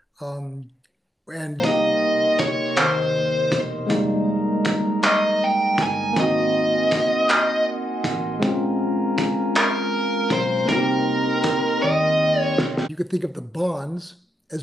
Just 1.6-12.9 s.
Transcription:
Already playing: glass harmonica A#4
1.60 tine electric piano C3 A#3, glass harmonica D#5, kick, closed hi-hat
1.65 fingered electric bass C2, tine electric piano D#4 G4, lead electric guitar D#5, glass harmonica C6
2.39 lead electric guitar C#5, kick, closed hi-hat
2.77 fingered electric bass D#2, lead electric guitar C5, clap, closed hi-hat
3.52 fingered electric bass E1, kick, closed hi-hat
3.87 tine electric piano G#3 A#3, glass harmonica D#5, kick, closed hi-hat
3.91 fingered electric bass F1, tine electric piano G3 D#4, glass harmonica A#4 A#5
4.65 kick, closed hi-hat
5.03 lead electric guitar D#5, clap, closed hi-hat
5.44 lead electric guitar G5
5.78 fingered electric bass G1, kick, closed hi-hat
5.83 lead electric guitar G#5
6.13 tine electric piano A#3 C4, glass harmonica A#4 C6, kick, closed hi-hat
6.17 fingered electric bass G#1, tine electric piano D#4 F#4, lead electric guitar D#5, glass harmonica F#5 G#5
6.91 kick, closed hi-hat
7.29 fingered electric bass C2, clap, closed hi-hat
8.04 fingered electric bass A1, kick, closed hi-hat
8.39 tine electric piano G#3 C4, glass harmonica F5 A#5, kick, closed hi-hat
8.44 fingered electric bass A#1, tine electric piano C#4 F4
9.18 kick, closed hi-hat
9.55 lead electric guitar A#4, clap, closed hi-hat
10.30 fingered electric bass B1, lead electric guitar C5, kick, closed hi-hat
10.65 tine electric piano A#3 C4, lead electric guitar A#4, glass harmonica D#5, kick, closed hi-hat
10.69 fingered electric bass C2, tine electric piano D#4 F#4, glass harmonica G5 C6
10.80 tine electric piano G4
11.44 kick, closed hi-hat
11.82 fingered electric bass D#2, lead electric guitar D#5
12.40 lead electric guitar C#5
12.58 fingered electric bass E1, snare
12.77 snare

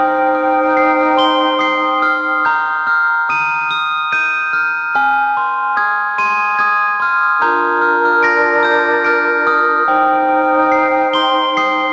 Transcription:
Already playing: flute section D#4 C5 G5, glockenspiel G5 D#6
0.35 glockenspiel D#6
0.77 glockenspiel C7
1.18 glockenspiel C6 G7
1.59 glockenspiel D#6 C7
2.02 glockenspiel D#6 F6
2.45 glockenspiel A#5 G6
2.87 glockenspiel F6
3.29 glockenspiel D#6 D#7
3.71 glockenspiel A#7
4.12 glockenspiel G6 D#7
4.53 glockenspiel F6
4.95 glockenspiel G#5 F6
5.37 glockenspiel C6
5.77 glockenspiel D#6 G#6
6.18 glockenspiel C6 D#7
6.59 glockenspiel D#6 G#6
7.00 glockenspiel C6 F6
7.41 flute section D4 F4 A#4, glockenspiel A#5 G6
7.81 glockenspiel F6
8.05 glockenspiel F6
8.23 glockenspiel A#6 D7
8.63 glockenspiel G6 A#7
9.05 glockenspiel F6 D7
9.47 glockenspiel D#6 F6
9.86 flute section D#4 C5 G5, glockenspiel G5
10.29 glockenspiel D#6
10.72 glockenspiel C7
11.13 glockenspiel C6 G7
11.57 glockenspiel D#6 C7

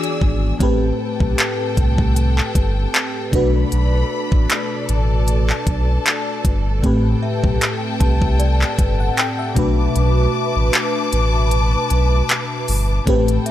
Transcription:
Already playing: fm electric piano E3 B3 D4 F#4 G#4, string section D5 G#5 E6
0.03 closed hi-hat
0.21 sub bass G#1, kick
0.59 sub bass A1, fm electric piano A2 A3 C4 G4 B4, string section A4 G5 A5, kick, closed hi-hat
1.20 sub bass B1, kick
1.38 clap, closed hi-hat
1.77 sub bass C2, kick, closed hi-hat
1.98 kick
2.16 closed hi-hat
2.38 clap
2.55 sub bass G1, kick, closed hi-hat
2.94 clap, closed hi-hat
3.31 sub bass B1, fm electric piano B2 A3 D4 F#4 B4, string section A4 D5 B5, kick, closed hi-hat
3.72 sub bass B1, closed hi-hat
4.32 sub bass A1, kick
4.50 clap, closed hi-hat
4.89 sub bass A1, string section A5, closed hi-hat
5.28 closed hi-hat
5.50 clap
5.67 sub bass B1, kick, closed hi-hat
6.06 clap, closed hi-hat
6.45 sub bass G1, kick, closed hi-hat
6.82 sub bass A1, fm electric piano A2 A3 C4 G4 B4, string section G5 A5, kick, closed hi-hat
7.22 synth bell E5
7.44 sub bass B1, kick
7.61 clap, closed hi-hat
8.00 sub bass C2, synth bell A5, kick, closed hi-hat
8.22 kick
8.39 synth bell D5, closed hi-hat
8.61 clap
8.79 sub bass G1, kick, closed hi-hat
9.00 fm electric piano F#5
9.18 fm electric piano G5, clap, closed hi-hat
9.39 fm electric piano E5
9.55 sub bass B1, fm electric piano B2 A3 D4 F#4 B4, string section B4 A5 D6, kick, closed hi-hat
9.96 sub bass B1, closed hi-hat
10.56 sub bass A1
10.73 clap, closed hi-hat
11.13 sub bass A1, closed hi-hat
11.51 closed hi-hat
11.90 sub bass B1, closed hi-hat
12.29 clap, closed hi-hat
12.68 sub bass G1, open hi-hat
13.06 sub bass A1, fm electric piano A2 A3 C4 G4 B4, string section A4 G5 A5, kick, closed hi-hat
13.28 closed hi-hat
13.46 synth bell E5, closed hi-hat

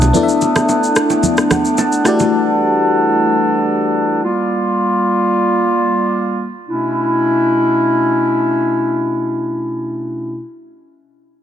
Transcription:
Already playing: fingered electric bass B1, woodwind section A3 B3 D4, fm electric piano D4 E4 A4 C#5
0.01 low bongo, shaker
0.13 fm electric piano B3 D4 E4 A4 D5, low conga, shaker
0.23 fm electric piano E5
0.29 shaker
0.41 low bongo, shaker
0.56 cross-stick, low bongo, shaker
0.69 high bongo, shaker
0.83 shaker
0.96 cross-stick, shaker
1.10 high bongo, shaker
1.23 low conga, shaker
1.37 cross-stick, shaker
1.51 fm electric piano F#5, cross-stick, low bongo, low conga, shaker
1.65 shaker
1.78 fm electric piano A5, high bongo, shaker
1.92 shaker
2.04 woodwind section E3 G3 A4 F#5, fm electric piano A3 E4 F#4 G4 D5 A5, cross-stick, shaker
2.19 low bongo, shaker
4.23 woodwind section G3 A#3 F4
6.69 woodwind section B2 A3 C#4 D4 E4

